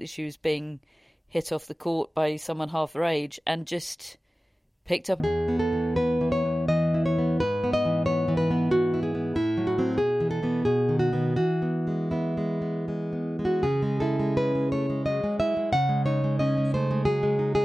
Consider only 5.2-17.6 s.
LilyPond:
\new Staff \with { instrumentName = "Nylon-string guitar" } { \time 3/4 \key e \major \tempo 4 = 88 << { gis'8 a'8 b'8 cis''8 dis''8 cis''8 | b'8 dis''8 cis''8 b'8 fis'8 gis'8 | e'8 fis'8 gis'8 a'8 gis'8 fis'8 | fis'4 e'4. r16 fis'16 |
\key cis \minor gis'8 a'8 b'8 cis''8 dis''8 e''8 | fis''8 cis''8 dis''8 bis'8 gis'8. gis'16 | } \\ { \tuplet 3/2 { e,8 b8 e8 b8 e8 b8 e8 e'8 b8 } | \tuplet 3/2 { gis,8 b8 e8 b8 e8 b8 e8 e'8 b8 } | \tuplet 3/2 { a,8 fis8 <fis c'>8 b,8 e8 <e b>8 b,8 dis8 <dis b>8 } | \tuplet 3/2 { e8 b8 gis8 b8 gis8 b8 gis8 b8 gis8 } |
cis16 gis16 e'16 gis16 cis'16 gis16 a16 gis16 fis16 gis16 e'16 gis16 | cis16 gis16 dis'16 gis16 cis'16 gis16 a16 gis16 fis16 gis16 dis'16 gis16 | } >> }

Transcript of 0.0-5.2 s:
that she was being hit off the court by someone half her age, and just picked up